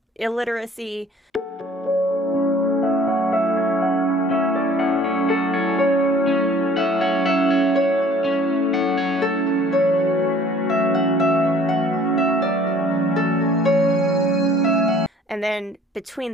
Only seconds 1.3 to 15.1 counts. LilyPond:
<<
  \new Staff \with { instrumentName = "Harp" } { \time 4/4 \key a \major \tempo 4 = 122 a'4 cis''2 e''8 fis''8 | e''4 fis''4 e''8 d''8 r4 | a'4 cis''2 e''8 fis''8 | e''4 cis''2 r4 |
a'4 cis''2 e''8 fis''8 | e''4 fis''4 e''8 d''8 r4 | a'4 cis''2 e''8 fis''8 | }
  \new Staff \with { instrumentName = "Clean electric guitar" } { \time 4/4 \key a \major fis''8 cis''4. cis'4 fis''8 cis''8 | fis''8 cis''4. cis'4 fis''8 cis''8 | fis''8 cis''4. cis'4 fis''8 cis''8 | fis''8 cis''4. cis'4 fis''8 cis''8 |
r1 | r1 | r1 | }
  \new Staff \with { instrumentName = "Ambient pad" } { \time 4/4 \key a \major << { a'1~ | a'1~ | a'1~ | a'1 |
fis'1~ | fis'1 | gis''1 | } \\ { <fis a cis' e'>1~ | <fis a cis' e'>1~ | <fis a cis' e'>1~ | <fis a cis' e'>1 |
<e fis a cis'>1~ | <e fis a cis'>1~ | <e fis a cis'>1 | } >> }
>>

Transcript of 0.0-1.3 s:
illiteracy,